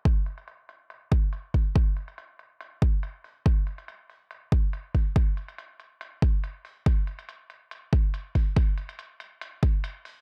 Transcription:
\new DrumStaff \with { instrumentName = "Drums" } \drummode { \time 4/4 \tempo 4 = 141 <hh bd>8 hh16 hh16 hh8 hh8 hh8 <hh bd>8 hh8 <hho bd>8 | <hh bd>8 hh16 hh16 hh8 hh8 hh8 <hh bd>8 hh8 hho8 | <hh bd>8 hh16 hh16 hh8 hho8 hh8 <hh bd>8 hh8 <hho bd>8 | <hh bd>8 hh16 hh16 hh8 hh8 hh8 <hh bd>8 hh8 hho8 |
<hh bd>8 hh16 hh16 hh8 hh8 hh8 <hh bd>8 hh8 <hho bd>8 | <hh bd>8 hh16 hh16 hh8 hh8 hh8 <hh bd>8 hh8 hho8 | }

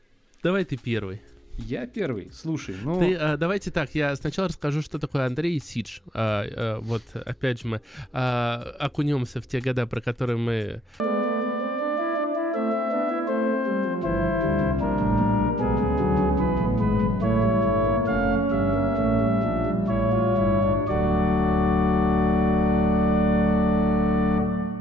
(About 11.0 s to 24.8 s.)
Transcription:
<<
  \new Staff \with { instrumentName = "Pipe organ" } { \time 4/4 \key a \phrygian \tempo 4 = 72 << { d''2 e''4 c''4 | c''4 bes'4 gis'4 b'8 b'8 | cis''4 f''8 e''4. cis''4 | <a fis' d''>1 | } \\ { gis16 a16 b16 c'16 d'16 e'16 d'16 e'16 a16 c'16 d'16 e'16 c'4 | e'4 d'4 b2 | e'4 cis'4 cis'8 d'8 e'16 f'16 e'16 d'16 | d'1 | } >> }
  \new Staff \with { instrumentName = "Pipe organ" } { \clef bass \time 4/4 \key a \phrygian << { b2 c'8 b8 a8 g16 f16 | e8 g4. gis8 fis8 e8 gis8 | a16 g16 a16 bes16 a8 g16 bes16 a16 g16 f16 g4~ g16 | fis1 | } \\ { r1 | <g,, g,>8 <d, d>16 <c, c>16 <bes,, bes,>16 <a,, a,>16 <bes,, bes,>8 <b,, b,>16 <cis, cis>16 <d, d>16 <cis, cis>16 <b,, b,>16 <a,, a,>16 <gis,, gis,>16 <fis,, fis,>16 | <a,, a,>8 <g,, g,>8 <f,, f,>8 <g,, g,>8 <a,, a,>8 <bes,, bes,>8 <a,, a,>8 <g,, g,>8 | <d,, d,>1 | } >> }
>>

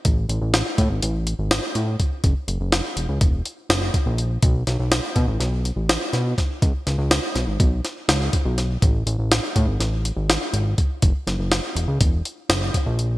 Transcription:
<<
  \new Staff \with { instrumentName = "Analog synth bass" } { \clef bass \time 9/8 \key fis \dorian \tempo 4. = 82 a,,8 a,,16 a,,8 r16 a,16 gis,,16 a,,8. gis,,8 r16 a,8 r8 | fis,,16 r16 fis,,16 fis,,8 r16 e,,16 cis,16 e,,8 r8 fis,,8 r16 ais,,8. | b,,8 b,,16 b,,8 r16 b,16 a,,16 b,,8. a,,8 r16 b,8 r8 | cis,16 r16 cis,16 cis,8 r16 b,,16 gis,,16 b,,8 r8 cis,8 r16 b,,8. |
a,,8 a,,16 a,,8 r16 a,16 gis,,16 a,,8. gis,,8 r16 gis,,8 r8 | fis,,16 r16 fis,,16 fis,,8 r16 e,,16 cis,16 e,,8 r8 fis,,8 r16 ais,,8. | }
  \new DrumStaff \with { instrumentName = "Drums" } \drummode { \time 9/8 <hh bd>8 hh8 <hh sn>8 <hh bd>8 hh8 hh8 <hh sn>8 hh8 <hh bd>8 | <hh bd>8 hh8 <hh sn>8 hh8 <hh bd>8 hh8 <hh sn>8 <hh bd>8 hh8 | <hh bd>8 <hh sn>8 <hh sn>8 <hh bd>8 <hh sn>8 hh8 <hh sn>8 <hh sn>8 <hh bd sn>8 | <hh bd>8 <hh sn>8 <hh sn>8 <hh sn>8 <hh bd>8 <hh sn>8 <hh sn>8 <hh bd>8 <hh sn>8 |
<hh bd>8 hh8 <hh sn>8 <hh bd>8 <hh sn>8 hh8 <hh sn>8 hh8 <hh bd>8 | <hh bd>8 <hh sn>8 <hh sn>8 hh8 <hh bd>8 hh8 <hh sn>8 <hh bd>8 hh8 | }
>>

